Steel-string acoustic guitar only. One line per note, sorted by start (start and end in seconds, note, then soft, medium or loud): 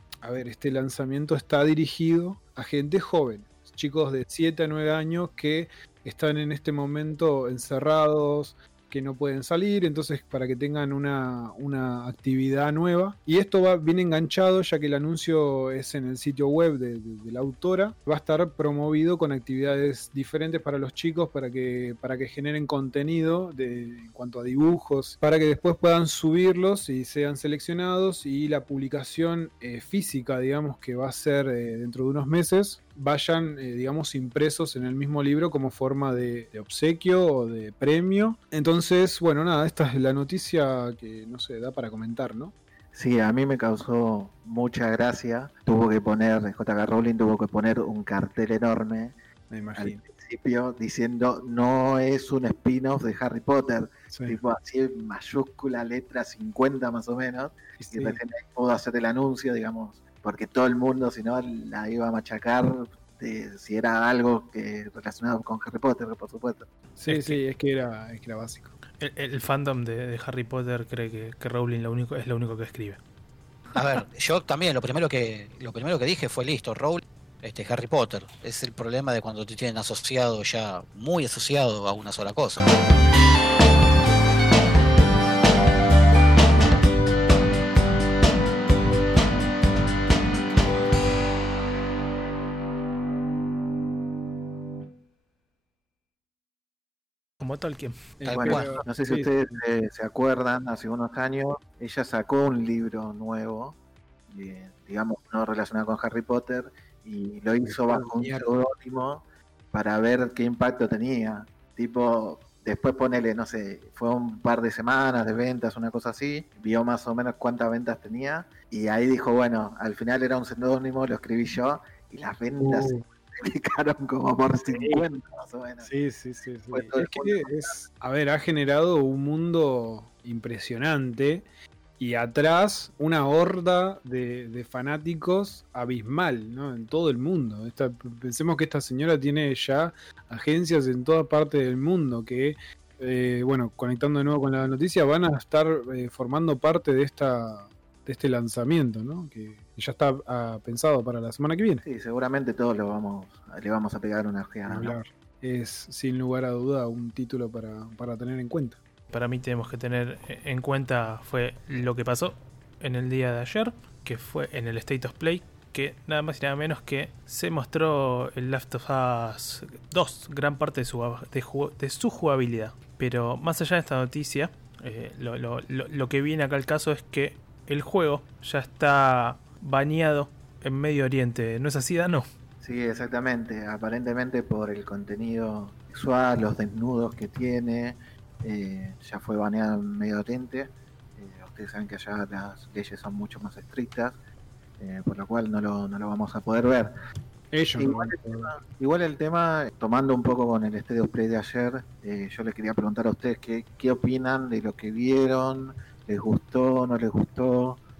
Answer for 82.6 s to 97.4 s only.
82.60 82.92 G3 soft
82.60 82.91 C4 soft
82.60 82.90 E4 medium
82.60 82.89 C5 medium
82.89 83.13 C4 soft
82.89 83.14 G4 medium
82.89 83.13 A4 medium
83.13 83.58 D3 medium
83.13 83.60 C4 medium
83.13 83.61 G4 medium
83.13 83.61 A4 loud
83.59 84.04 D3 medium
83.59 84.05 C4 medium
83.59 84.07 G4 medium
83.59 84.08 A4 medium
84.06 84.29 D3 medium
84.06 84.29 C4 medium
84.06 84.28 G4 medium
84.06 84.27 A4 medium
84.28 84.76 C4 soft
84.28 84.76 G4 medium
84.28 84.73 A4 medium
84.74 84.99 C4 soft
84.74 84.98 G4 medium
84.74 84.97 A4 medium
84.98 85.42 G3 medium
84.98 85.44 B3 medium
84.98 85.43 D4 medium
84.98 85.44 A4 medium
85.43 85.89 G3 medium
85.43 85.91 B3 medium
85.43 85.90 D4 medium
85.43 85.91 A4 medium
85.90 86.13 G3 medium
85.90 86.13 B3 medium
85.90 86.14 D4 medium
85.90 86.11 A4 medium
86.12 86.60 B3 medium
86.12 86.61 D4 medium
86.12 86.58 A4 medium
86.59 86.82 B3 medium
86.59 86.82 D4 medium
86.59 86.82 A4 medium
86.82 87.28 G3 medium
86.82 87.29 B3 medium
86.82 87.29 D4 medium
86.82 87.31 B4 medium
87.28 87.75 G3 medium
87.28 87.77 B3 medium
87.28 87.76 D4 medium
87.28 87.77 B4 medium
87.75 88.22 G3 medium
87.75 88.24 B3 medium
87.75 88.23 D4 medium
87.75 88.25 B4 medium
88.22 88.67 G3 medium
88.22 88.69 B3 medium
88.22 88.69 D4 medium
88.22 88.70 B4 medium
88.68 88.92 G3 medium
88.68 88.91 B3 medium
88.68 88.93 D4 medium
88.68 88.90 B4 medium
88.91 89.15 B3 soft
88.91 89.14 D4 soft
88.91 89.15 B4 soft
89.14 89.61 G3 medium
89.14 89.63 B3 medium
89.14 89.62 D4 medium
89.14 89.63 B4 medium
89.62 90.06 G3 medium
89.62 90.09 B3 medium
89.62 90.08 D4 medium
89.62 90.11 B4 medium
90.08 90.49 G3 medium
90.08 90.57 B3 medium
90.08 90.55 D4 medium
90.12 90.58 B4 medium
90.50 90.85 G3 medium
90.57 90.92 D4 medium
90.62 90.97 B3 medium
90.67 91.02 B4 medium
90.86 94.74 G3 medium
90.92 94.81 D4 medium
90.97 94.86 B3 medium
91.03 94.91 B4 medium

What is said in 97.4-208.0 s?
Como Tolkien. Tal Bueno, cual. no sé si Sí, ustedes eh, se acuerdan, hace unos años ella sacó un libro nuevo, eh, digamos, no relacionado con Harry Potter, y lo hizo bajo un seudónimo para ver qué impacto tenía. Tipo, después ponele, no sé, fue un par de semanas de ventas, una cosa así, vio más o menos cuántas ventas tenía, y ahí dijo, bueno, al final era un seudónimo, lo escribí yo, y las ventas se Uh, multiplicaron como por 50 más o menos. sí, sí, sí. Es que es, a ver, ha generado un mundo impresionante y atrás una horda de, de fanáticos abismal, ¿no? En todo el mundo. Esta- pensemos que esta señora tiene ya agencias en toda parte del mundo que, eh, bueno, conectando de nuevo con la noticia, van a estar eh, formando parte de esta de este lanzamiento, ¿no? Que ya está ah, pensado para la semana que viene. Sí, seguramente todos lo vamos, le vamos a pegar una ojeada. ¿no? Es sin lugar a duda un título para, para tener en cuenta. Para mí tenemos que tener en cuenta fue lo que pasó en el día de ayer, que fue en el State of Play, que nada más y nada menos que se mostró el Last of Us 2, gran parte de su, de, de su jugabilidad. Pero más allá de esta noticia, eh, lo, lo- lo- lo que viene acá al caso es que el juego ya está baneado en Medio Oriente. ¿No es así, Dano? Sí, exactamente. Aparentemente por el contenido sexual, los desnudos que tiene, eh, ya fue baneado en Medio Oriente. Eh, ustedes saben que allá las leyes son mucho más estrictas, eh, por lo cual no lo, no lo vamos a poder ver. Ellos. Igual ¿no? el, tema, igual el tema, tomando un poco con el of Play de ayer, eh, yo les quería preguntar a ustedes qué, qué opinan de lo que vieron, les gustó, no les gustó,